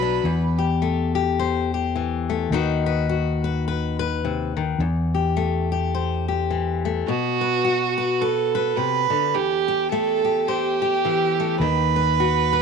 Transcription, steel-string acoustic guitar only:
Already playing: B2 F#3 F#4 B4
0.02 D4
0.25 E2
0.58 G4
0.82 A3
1.15 G4
1.39 C5
1.74 G4
1.96 E3
2.29 A3
2.52 D#3 D#4 F#4 B4
2.86 B4
3.09 F#4
3.44 B4
3.68 B4
3.99 B4
4.25 C3
4.57 D#3
4.80 E2
5.14 G4
5.37 A3
5.72 G4
5.94 C5
6.28 G4
6.50 E3
6.85 A3
7.08 B2
7.41 B4
7.64 F#4
7.98 B4
8.21 B4
8.55 B4
8.77 C3
9.10 D3
9.35 E2
9.68 G4
9.92 A3
10.25 G4
10.48 C5
10.82 G4
11.05 E3
11.40 A3
11.61 D#3
11.96 B4
12.20 F#4
12.53 B4

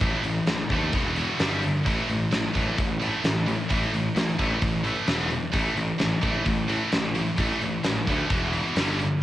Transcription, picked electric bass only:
0.02 A1
0.25 A1
0.48 A1
0.70 D#2
0.94 E1
1.40 G1
1.86 A1
2.09 A1
2.33 A1
2.56 A1
2.79 A1
3.24 A1
3.71 A1
3.93 A1
4.16 A1
4.39 A1
4.62 A1
5.08 E1
5.54 A1
5.76 A1
6.00 A1
6.23 A1
6.47 A1
6.93 A1
7.38 A1
7.62 A1
7.85 A1
8.08 D2
8.31 E1
8.76 G1

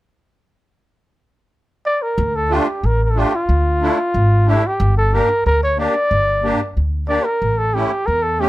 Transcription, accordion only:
2.49 A3 D4 F4
3.16 A3 D4 F4
3.81 A3 D4 E4
4.46 A3 D4 G4
5.12 A#3 D4 G4
5.77 A#3 D4 G4
6.43 A#3 D4 G4
7.08 A#3 D4 G4
7.74 A3 C#4 E4
8.39 A3 C#4 G4

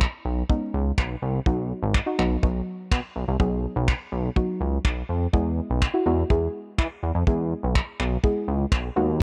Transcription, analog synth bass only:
0.25 B1
0.74 C#2
0.98 B1
1.22 C2
1.46 B1
1.83 G#1
2.19 B1
2.43 B1
2.91 B2
3.16 B1
3.28 C2
3.40 B1
3.76 B1
4.12 B1
4.61 C#2
4.85 B1
5.09 F2
5.33 E2
5.70 B1
6.06 E2
6.30 E2
6.78 E3
7.03 E2
7.15 F2
7.27 E2
7.63 B1
7.99 B1
8.48 C#2
8.72 B1
8.96 D#2

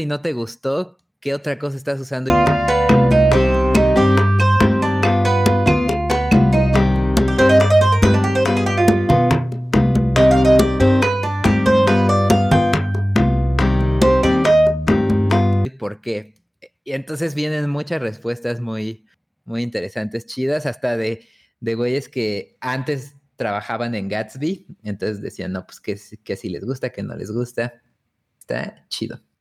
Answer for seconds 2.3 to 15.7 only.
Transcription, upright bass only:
Already playing: D2
2.89 C2
3.96 G2
4.60 G2
5.67 D2
6.31 C2
7.38 G2
8.02 G2
9.09 B2
9.73 C2
10.80 G2
11.45 G2
12.51 G2
13.15 C2
14.23 D#2
14.87 G2

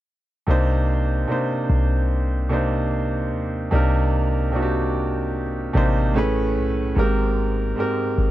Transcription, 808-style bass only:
0.48 C2
1.70 C2
3.32 D#2
3.72 C2
5.75 A1
6.56 B1
6.97 G#1
8.18 G#1

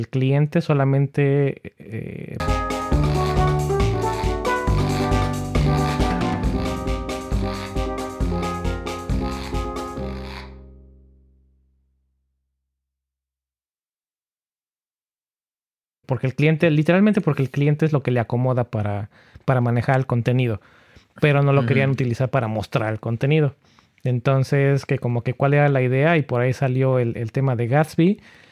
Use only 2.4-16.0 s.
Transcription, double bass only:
2.92 D2
3.36 D2
3.80 A1
4.67 G1
5.11 G1
5.55 D2
6.43 C2
7.32 G2
8.20 F2
9.10 C2
9.97 C2

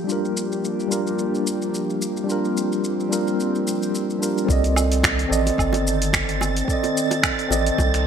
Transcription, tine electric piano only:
0.04 G3 D4
0.09 F4 A#4
0.88 G3 D4 F4
0.92 A#4
2.24 G3 D4
2.29 F4 A#4
3.09 G3 D4 F4
3.13 A#4
4.19 G3 D4 F4 A#4
4.45 C4 A4
4.50 D5 D#5
5.29 C4 A4 D5 D#5
6.65 C4 A4
6.70 D5 D#5
7.48 C4 A4 D5 D#5

